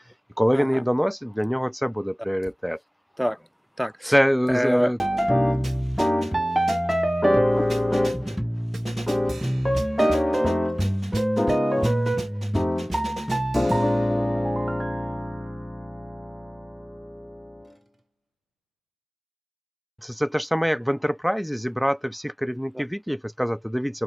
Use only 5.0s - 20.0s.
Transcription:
Already playing: G1 G5
5.17 F5, snare
5.28 C2 A#3 D4 D#4 G4, brush sweep
5.63 snare, hi-hat pedal
5.97 F#2 A#3 D4 D#4 G4, snare, hi-hat pedal
6.21 snare
6.31 F2 A5, brush sweep
6.56 G5
6.67 F5, snare, hi-hat pedal
6.89 E5, snare
7.03 D#5
7.22 G#3 C4 D4 G4 D5
7.34 A#1 C5, brush sweep
7.57 G#3 C4 D4 G4
7.69 snare, hi-hat pedal
7.92 G#3 C4 D4 G4, snare
8.04 snare, hi-hat pedal
8.14 C2
8.25 A1, snare
8.37 A#1, brush sweep
8.74 hi-hat pedal, high tom
8.85 snare
8.97 snare
9.06 G#3 C4 D4 G4, snare, hi-hat pedal
9.29 kick, crash
9.41 C2, brush sweep, snare
9.65 C#5
9.75 D2, snare, hi-hat pedal
9.98 A#3 D4 D#4 G4 D#5, snare
10.09 D#2, snare, hi-hat pedal
10.14 C#5
10.33 C5, snare
10.44 F2 A3 C4 D#4 G4 C5, brush sweep, snare
10.78 G2, snare, hi-hat pedal
11.02 snare
11.12 A2 B4, snare, hi-hat pedal
11.17 C5
11.36 G#3 B3 D#4 F4, snare
11.47 C#3 D#5, brush sweep, snare
11.72 C#5
11.82 A#2 B4, snare, hi-hat pedal
12.05 B4, snare
12.17 G#2, snare, hi-hat pedal
12.41 snare
12.54 F2 A3 C4 D#4 G4, brush sweep, snare
12.78 snare
12.90 D2, snare, hi-hat pedal
12.94 A#5
13.04 snare
13.16 snare
13.28 C2 A5, snare, hi-hat pedal
13.54 A#2 G#3 C4 D4 F4, kick, crash
13.66 A#1 G#3, kick, crash
13.71 C4 A#5
13.82 D4
14.10 F4
14.18 G#4
14.26 C5
14.35 F5
14.45 G#5
14.56 C6
14.68 F6
14.80 G#6

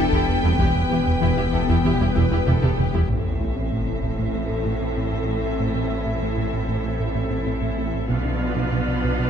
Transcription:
Already playing: E1 E3 B3 D4 G4 A4 B4 G5
0.12 E2 E3 E4 G4, taiko
0.29 E2
0.43 E2 G3 C4 E4 G4
0.58 E1 E2 E3 B3 E4 G4, taiko
0.76 E2
0.90 E1 E2 E3 B3 E4 G4
1.06 E2, taiko low
1.21 E1 E2 E3 E4 G4 B4
1.37 E2 E4 G4, taiko low
1.53 E1 E2 E4 G4 A4, taiko low
1.68 E2 E3 E4 G4, taiko
1.84 E1 E2 E3 B3 E4 G4, taiko low
2.00 E2 G3 E4 G4
2.15 E1 E2 E3 E4 G4 B4, taiko
2.31 E2 E4 G4
2.46 E1 E2 E4 G4 A4, taiko mid
2.62 E2 E3 E4 G4, taiko mid
2.78 E2 G4, taiko mid
2.93 E2 G3 E4 G4, taiko low
3.07 A1 A2 E3 A3 C4 E4 A4 C5 E5, taiko, sub drop
3.25 A2 C4
3.40 A3 E4
3.56 A2 C4
3.71 A2 A3
3.87 A2 C4
4.03 A2, taiko
4.18 A2 A3
4.35 A3
4.50 A2 A4
4.65 A2 A3
4.81 A2 C4
4.97 A2 C4
5.13 A2 A3
5.28 A3 E4
5.43 A2 C4
5.60 A2 A3
5.75 A2 C4
5.91 A3 E4
6.06 A2 C4
6.22 A2 A3
6.37 A2 C4
6.53 A2
6.68 A2 A3
6.84 A3
7.00 A2 A4
7.15 A2 A3
7.30 A2 C4
7.46 A2 C4
7.62 A2 A3
7.77 A3 E4
7.93 A2 C4
8.09 B1 B2 F3 B3 D4 F4 B4 D5 F5, taiko
8.25 B2 D4
8.40 B3 F4
8.56 B2 D4
8.72 B2 B3
8.87 B2 D4
9.04 B2, taiko
9.18 B2 B3

